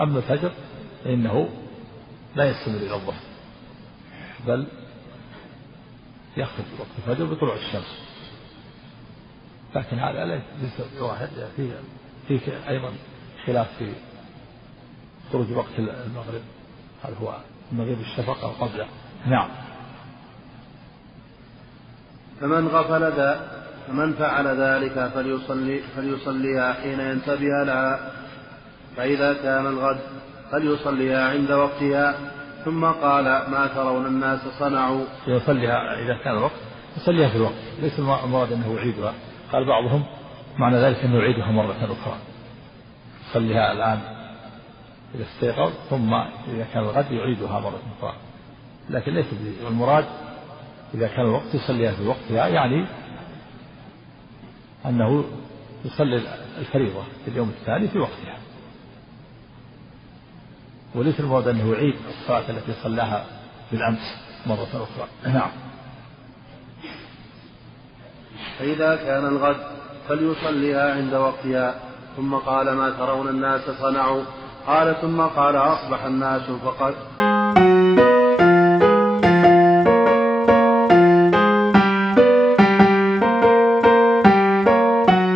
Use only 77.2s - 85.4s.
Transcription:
77.20 77.48 G#3 medium
77.20 77.48 G#4 medium
77.20 77.48 C5 medium
77.56 77.90 F#3 medium
77.56 77.90 F#4 medium
77.56 77.90 F#5 medium
77.97 78.31 B3 medium
77.97 78.32 B4 medium
77.97 78.32 D#5 medium
78.39 78.73 F3 medium
78.39 78.73 F4 medium
78.39 78.73 F5 medium
78.80 79.15 G#3 medium
78.80 79.15 G#4 medium
78.80 79.15 B4 medium
79.23 79.40 F3 medium
79.23 79.40 F4 medium
79.23 79.40 F5 medium
79.43 79.78 F3 medium
79.43 79.78 F4 medium
79.43 79.78 F5 medium
79.85 80.03 A#3 medium
79.85 80.03 A#4 medium
79.85 80.03 C#5 medium
80.06 80.40 A#3 medium
80.06 80.41 A#4 medium
80.06 80.41 C#5 medium
80.48 80.82 A#3 medium
80.48 80.82 A#4 medium
80.48 80.83 C#5 medium
80.90 81.24 F3 medium
80.90 81.24 F4 medium
80.90 81.24 F5 medium
81.33 81.67 G#3 medium
81.33 81.67 G#4 medium
81.33 81.67 C5 medium
81.74 82.08 G3 medium
81.74 82.09 G4 medium
81.74 82.09 G5 medium
82.16 82.50 B3 medium
82.16 82.51 B4 medium
82.16 82.51 D5 medium
82.58 82.75 G3 medium
82.58 82.75 G4 medium
82.58 82.76 G5 medium
82.79 83.13 G3 medium
82.79 83.13 G4 medium
82.79 83.14 G5 medium
83.21 83.38 A#3 medium
83.21 83.38 A#4 medium
83.21 83.38 C5 medium
83.42 83.76 A#3 medium
83.42 83.76 A#4 medium
83.42 83.76 C5 medium
83.83 84.17 A#3 medium
83.83 84.17 A#4 medium
83.83 84.18 C5 medium
84.24 84.59 G3 medium
84.24 84.59 G4 medium
84.24 84.59 G5 medium
84.66 85.00 A#3 medium
84.66 85.01 A#4 medium
84.66 85.01 C#5 medium
85.07 85.36 F#3 medium
85.07 85.36 F#4 medium
85.07 85.36 F#5 medium

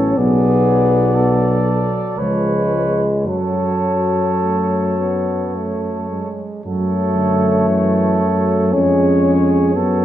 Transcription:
0.00 0.16 A1 medium
0.00 0.17 F#3 medium
0.00 0.19 C#4 medium
0.00 0.16 A4 medium
0.00 0.14 C#5 soft
0.17 2.00 B1 medium
0.17 2.20 F#3 medium
0.17 1.89 B3 medium
0.17 1.17 G#4 medium
0.17 2.20 D5 soft
1.15 2.19 A4 soft
2.17 3.27 C#2 soft
2.17 3.09 F3 soft
2.17 3.28 G#3 medium
2.17 3.10 B4 soft
2.17 3.08 C#5 soft
3.25 6.32 F#2 soft
3.25 4.28 F#3 soft
3.25 6.11 F#3 medium
3.25 6.28 A4 soft
3.25 6.28 C#5 soft
4.42 5.00 A3 soft
4.99 5.57 B3 soft
5.55 6.09 A3 soft
6.10 6.63 G#3 soft
6.64 8.75 F#2 soft
6.64 7.17 F#3 soft
6.64 8.74 A3 medium
6.64 7.66 A4 soft
6.64 8.69 C#5 soft
7.16 7.69 D3 soft
7.68 8.23 E3 medium
7.68 8.75 A4 soft
8.21 8.75 F#3 medium
8.73 9.77 F2 medium
8.73 9.76 G#3 soft
8.73 9.74 C#4 medium
8.73 9.78 G#4 medium
8.73 9.74 C#5 soft
9.75 10.05 F#2 soft
9.75 10.05 F#3 medium
9.75 10.05 B3 medium
9.75 10.05 A4 medium
9.75 10.05 C#5 soft

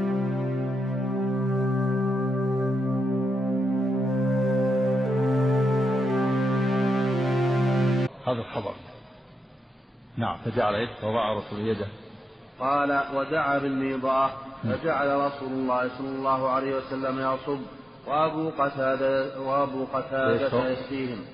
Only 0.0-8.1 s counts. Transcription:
0.00 8.08 C3 medium
0.00 8.08 G3 medium
0.00 0.74 F4 medium
1.00 3.49 G4 medium
4.05 5.07 C5 medium
5.06 6.11 A4 loud
6.10 7.15 G4 medium
7.13 8.08 F4 medium

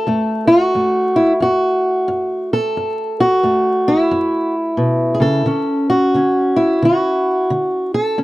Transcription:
0.00 0.47 A4 medium
0.07 0.69 F#2 medium
0.07 0.75 A3 soft
0.48 1.41 F#4 loud
0.75 1.37 F#2 medium
0.75 3.43 A3 soft
1.16 1.32 E4 medium
1.40 2.03 F#2 medium
1.40 2.50 F#4 medium
2.08 2.71 F#2 medium
2.53 3.19 A4 medium
2.77 3.39 F#2 medium
3.20 4.54 F#4 medium
3.43 4.06 F#2 medium
3.43 5.46 A3 soft
3.88 5.49 E4 medium
4.11 4.74 F#2 medium
4.77 5.19 B2 medium
5.14 5.21 G#4 medium
5.20 5.45 C#3 medium
5.20 5.89 A4 medium
5.46 6.09 D3 medium
5.46 6.15 C#4 soft
5.90 6.84 F#4 medium
6.14 6.77 D3 medium
6.14 8.18 C#4 soft
6.56 7.51 E4 medium
6.82 7.45 D3 medium
6.82 7.92 F#4 medium
7.50 8.13 D3 medium
7.94 8.24 A4 medium
8.18 8.24 D3 medium
8.18 8.24 C#4 soft

